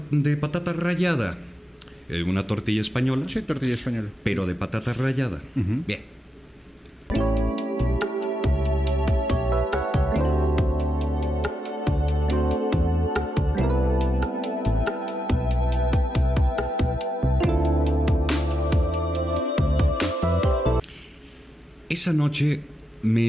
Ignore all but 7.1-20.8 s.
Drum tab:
HH |xxxxxxxxxxx-xxx-|xxxxxxxxxxx-xxx-|xxxxxxxxxxx-xxx-|xxxxxxxxxxx-xxx-|
SD |----r-------r---|----r-------r---|-r--r-------r---|----o-------o---|
BD |------o--oo--o--|o-----o---o--o--|------o--ooo-o--|o--o--o---oo--o-|